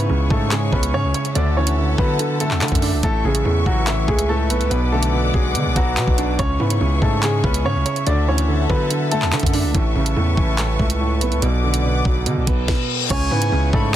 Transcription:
Already playing: felt piano C#3 E3, upright piano B3 B4, string section G#4 C#5 E5 C#6
0.09 808-style bass C#2, felt piano C#3
0.30 808-style bass G#2, felt piano G#3, upright piano A3 A4, kick
0.51 felt piano C#3, upright piano G#3 G#4, clap, closed hi-hat
0.72 808-style bass C#2, upright piano B3 B4, felt piano C#4, kick
0.83 closed hi-hat
0.93 808-style bass G#2, felt piano C#3, upright piano C#4 C#5
1.04 808-style bass C#2
1.14 felt piano C#5, closed hi-hat
1.25 closed hi-hat
1.35 808-style bass D2, felt piano D3, upright piano D4 D5, string section A4 F#5 A5, closed hi-hat
1.56 felt piano E3, upright piano C#4 C#5
1.67 closed hi-hat
1.77 felt piano D3
1.98 808-style bass D3, felt piano F#3, upright piano B3 B4, kick
2.19 felt piano D3, closed hi-hat
2.40 felt piano A3, upright piano A3 A4, closed hi-hat
2.51 808-style bass E2, clap
2.61 808-style bass D3, felt piano D3, clap, closed hi-hat
2.68 808-style bass F#2, kick, closed hi-hat
2.75 closed hi-hat
2.82 felt piano D4, open hi-hat
2.93 808-style bass C#2
3.03 808-style bass A1, felt piano A2, upright piano A3 A4, string section B4 C#6, kick, closed hi-hat
3.24 808-style bass A1, felt piano C#3, upright piano G#3 G#4
3.35 closed hi-hat
3.45 808-style bass E2, felt piano A2
3.66 808-style bass A1, felt piano E3, upright piano F#3 F#4, kick
3.87 felt piano A2, upright piano E3 E4, clap, closed hi-hat
4.08 808-style bass C#2, upright piano G#3 G#4, felt piano A3, kick
4.19 closed hi-hat
4.29 felt piano A2, upright piano A3 A4
4.50 808-style bass B1, felt piano B3, closed hi-hat
4.61 808-style bass C#2, closed hi-hat
4.70 808-style bass B1, felt piano B2, upright piano B3 B4, string section D5 F#5 D6, closed hi-hat
4.92 felt piano D3, upright piano A3 A4
5.03 closed hi-hat
5.13 felt piano B2
5.34 808-style bass B1, felt piano F#3, upright piano G#3 G#4, kick
5.55 felt piano B2, 808-style bass D3, closed hi-hat
5.66 808-style bass B1
5.76 808-style bass B1, upright piano F#3 F#4, felt piano B3, kick, closed hi-hat
5.97 808-style bass B2, felt piano B2, clap, closed hi-hat
6.07 808-style bass B1, kick
6.18 felt piano D4, closed hi-hat
6.39 808-style bass C#2, felt piano C#3, upright piano C#4 C#5, string section G#4 C#5 E5 C#6, kick, closed hi-hat
6.60 808-style bass G#2, felt piano E3, upright piano B3 B4
6.70 closed hi-hat
6.81 808-style bass C#2, felt piano C#3
7.02 808-style bass G#2, felt piano G#3, upright piano A3 A4, kick
7.23 felt piano C#3, upright piano G#3 G#4, clap, closed hi-hat
7.44 808-style bass C#2, upright piano B3 B4, felt piano C#4, kick
7.54 closed hi-hat
7.65 808-style bass G#2, felt piano C#3, upright piano C#4 C#5
7.75 808-style bass C#2
7.86 felt piano C#5, closed hi-hat
7.96 closed hi-hat
8.07 808-style bass D2, felt piano D3, upright piano D4 D5, string section A4 F#5 A5, closed hi-hat
8.28 felt piano E3, upright piano C#4 C#5
8.38 closed hi-hat
8.48 felt piano D3
8.69 808-style bass D3, felt piano F#3, upright piano B3 B4, kick
8.90 felt piano D3, closed hi-hat
9.11 felt piano A3, upright piano A3 A4, closed hi-hat
9.22 808-style bass E2, clap
9.32 808-style bass D3, felt piano D3, clap, closed hi-hat
9.40 808-style bass F#2, kick, closed hi-hat
9.46 closed hi-hat
9.53 felt piano D4, open hi-hat
9.64 808-style bass C#2
9.74 808-style bass A1, felt piano A2, string section B4 A5 C#6, kick, closed hi-hat
9.96 808-style bass A1, felt piano C#3
10.06 closed hi-hat
10.16 808-style bass E2, felt piano A2
10.37 808-style bass A1, felt piano E3, kick
10.58 felt piano A2, clap, closed hi-hat
10.79 808-style bass C#2, felt piano A3, kick
10.90 closed hi-hat
11.01 felt piano A2
11.21 808-style bass B1, felt piano B3, closed hi-hat
11.32 808-style bass C#2, closed hi-hat
11.42 808-style bass B1, felt piano B2, string section B4 D5 F#5 D6, closed hi-hat
11.63 felt piano D3
11.74 closed hi-hat
11.84 felt piano B2
12.05 808-style bass B1, felt piano F#3, kick
12.26 felt piano B2, 808-style bass D3, closed hi-hat, reverse cymbal
12.37 808-style bass B1
12.47 808-style bass B1, felt piano B3, kick, closed hi-hat
12.68 kick, snare
13.10 808-style bass C#2, felt piano C#3, upright piano C#4 C#5, string section G#4 C#5 E5 C#6, flute G#5, kick, closed hi-hat, crash
13.31 808-style bass G#2, felt piano E3, upright piano B3 B4
13.42 closed hi-hat
13.52 808-style bass C#2, felt piano C#3
13.73 808-style bass G#2, felt piano G#3, upright piano A3 A4, flute B5, kick

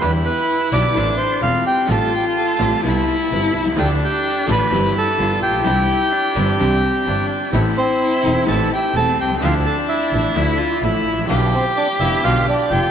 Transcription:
0.00 grand piano E2 D3 E3 G3 B3 E4, double bass E2, string section D4 E4 G4, cello E4, bandoneon B4 B5
0.25 bandoneon B4 B5
0.71 double bass B1, grand piano B1 B2 D3 G3 B3 E4, string section D4 E4 G4, bandoneon D5 D6
0.94 grand piano A1 A2 C3 E3 A3 E4, double bass A1, string section C4 E4 A4, cello D4
1.17 bandoneon C5 C6
1.41 grand piano E1 E2 C3 E3 A3 E4, double bass E1, cello C4, string section C4 E4 A4, bandoneon F4 F5
1.66 bandoneon G4 G5
1.87 grand piano A1 A2 C3 G3 A3 F4, double bass A1, string section A3 F4 G4, cello F4, bandoneon A4
1.92 bandoneon A5
2.15 bandoneon G4 G5
2.38 bandoneon A4 A5
2.59 grand piano A1 A2 C3 G3 A3 F4, double bass A1, string section A3 F4 G4
2.83 grand piano C2 C3 G3 B3 E4, double bass C2, string section C4 E4 B4, cello E4
3.31 double bass G1, grand piano G1 G2 C3 G3 B3 E4, string section C4 E4 B4
3.55 double bass C2, bandoneon E4 E5
3.59 grand piano B1
3.66 grand piano C2
3.71 grand piano C#2
3.76 grand piano D2 D3 F3 A3 F4, double bass D2, string section D4 F4 A4, cello D4, bandoneon G4 G5
4.04 bandoneon G4 G5
4.47 grand piano A1 A2 D3 F3 A3 F4, double bass A1, string section D4 F4 A4
4.52 bandoneon B4 B5
4.71 double bass G1, grand piano G1 G2 E3 G3 C4 G4, string section C4 E4 G4, cello E4
4.98 bandoneon A4 A5
5.18 double bass G1, grand piano G1 G2 F3 B3 D4 G4, string section B3 F4 G4, cello F4
5.42 double bass A#1, bandoneon G4 G5
5.48 grand piano A1
5.54 grand piano A#1
5.59 grand piano B1
5.63 grand piano C2 C3 E3 C4 D4 G4, double bass C2, string section C4 D4 E4, cello E4
6.11 cello D4
6.35 double bass G1, grand piano G1 G2 E3 C4 D4 G4, string section C4 D4 E4
6.58 double bass C2, grand piano C2 C3 E3 C4 D4 G4, string section C4 D4 E4, cello C4
7.06 double bass G1, grand piano G1 G2 E3 C4 D4 G4, string section C4 D4 E4, cello D4
7.53 double bass A1, grand piano A1 A2 E3 A3 C4 A4, string section A3 C4 E4, cello E4
7.77 bandoneon C4 C5
8.23 double bass E1, grand piano E1 E2 E3 A3 C4 A4, string section A3 C4 E4
8.46 grand piano A1 A2 E3 A3 C4 A4, double bass A1, string section A3 C4 E4, bandoneon A4 A5
8.73 bandoneon G4 G5
8.93 double bass E1, grand piano E1 E2 E3 A3 C4 A4, string section A3 C4 E4, cello C4, bandoneon A5
8.97 bandoneon A4
9.19 double bass C2, bandoneon G4 G5
9.24 grand piano B1
9.31 grand piano C2
9.37 grand piano C#2, cello D4, bandoneon G5
9.41 double bass D2, grand piano D2 D3 F3 A3 E4, string section F3 D4 E4, bandoneon F4 F5
9.65 bandoneon A4 A5
9.89 bandoneon E4 E5
10.11 double bass A1, grand piano A1 A2 D3 F3 A3 E4, string section F3 D4 E4
10.33 double bass D2, grand piano D2 D3 F3 A3 E4, string section F3 D4 E4, cello E4
10.58 cello F4
10.82 double bass A1, grand piano A1 A2 D3 F3 A3 E4, string section F3 D4 E4, cello E4
11.06 double bass A1
11.14 grand piano G#1
11.18 grand piano A1
11.24 grand piano A#1
11.28 double bass B1, grand piano B1 B2 D3 F3 B3 F4, string section B3 D4 F4, cello G4
11.54 bandoneon C4 C5
11.76 bandoneon D4 D5
11.99 double bass F1, grand piano F1 F2 D3 F3 B3 F4, string section B3 D4 F4, bandoneon E4 E5
12.22 double bass B1, grand piano B1 B2 D3 F3 B3 F4, string section B3 D4 F4, bandoneon F4 F5
12.49 bandoneon D4 D5
12.70 double bass F1, grand piano F1 F2 D3 F3 B3 F4, string section B3 D4 F4, cello F4, bandoneon G4 G5

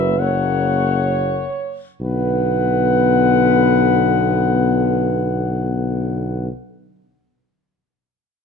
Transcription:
Already playing: tuba F#1, trombone F#3, euphonium A#3, french horn section B4, cornet E5
0.18 trombone C#3, euphonium A#3, french horn section C#5, cornet F#5
2.01 tuba B1, trombone D3, euphonium B3, french horn section B4, cornet F#5

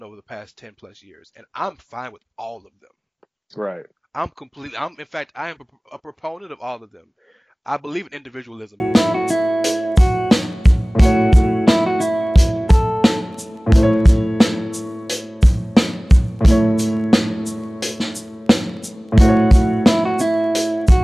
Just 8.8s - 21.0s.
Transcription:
Already playing: grand piano A2 A3 E4 C#5, clean electric guitar F#4
8.95 clean electric guitar E4, cross-stick, snare, closed hi-hat
9.14 clean electric guitar F#4
9.28 clean electric guitar E4, shaker
9.64 closed hi-hat
9.97 clean electric guitar F#4, kick, closed hi-hat, shaker
10.31 cross-stick, snare, closed hi-hat
10.65 kick, shaker
10.95 grand piano A2 A3
10.99 grand piano E4, clean electric guitar F#4, kick, closed hi-hat
11.05 grand piano C#5
11.33 kick, shaker
11.67 clean electric guitar E4, cross-stick, snare, closed hi-hat
11.86 clean electric guitar F#4
12.00 clean electric guitar E4, shaker
12.36 kick, closed hi-hat
12.69 clean electric guitar A4, kick, closed hi-hat, shaker
13.04 cross-stick, snare, closed hi-hat
13.39 shaker
13.66 grand piano A2 A3
13.72 grand piano E4, kick, closed hi-hat
13.76 grand piano C5
13.83 grand piano C#5
14.06 kick, closed hi-hat, shaker
14.40 cross-stick, snare, closed hi-hat
14.74 shaker
15.09 closed hi-hat
15.43 kick, closed hi-hat, shaker
15.77 cross-stick, snare, closed hi-hat
16.11 kick, shaker
16.41 grand piano A2 A3
16.45 grand piano E4, kick, closed hi-hat
16.51 grand piano C#5
16.79 closed hi-hat, shaker
17.13 cross-stick, snare, closed hi-hat
17.46 shaker
17.82 closed hi-hat
18.00 snare
18.15 shaker
18.49 cross-stick, snare, closed hi-hat
18.84 shaker
19.12 grand piano A2 A3
19.18 grand piano E4, clean electric guitar F#4, kick, closed hi-hat
19.22 grand piano C5
19.29 grand piano C#5
19.51 kick, closed hi-hat, shaker
19.86 clean electric guitar E4, cross-stick, snare, closed hi-hat
20.05 clean electric guitar F#4
20.19 clean electric guitar E4, shaker
20.55 closed hi-hat
20.88 clean electric guitar F#4, kick, closed hi-hat, shaker

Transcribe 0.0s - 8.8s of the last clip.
over the past 10 plus years. And I'm fine with all of them. right, I'm completely, I'm, in fact, I am a proponent of all of them. I believe in individualism.